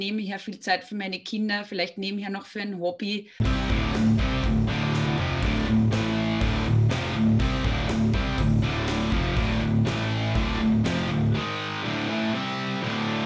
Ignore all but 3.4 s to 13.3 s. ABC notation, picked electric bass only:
X:1
M:4/4
L:1/8
Q:1/4=122
K:Dm
V:1 name="Picked electric bass" clef=bass
C,, D,,, D,,, C,, D,,, D,,,2 F,,, | D,,, D,,, A,,,2 D,,, D,,, F,,, D,,, | C,, D,,, D,,, C,, D,,, D,,,2 F,,, | D,,, D,,, A,,,2 D,,, D,,, F,,, D,,, |
z8 |]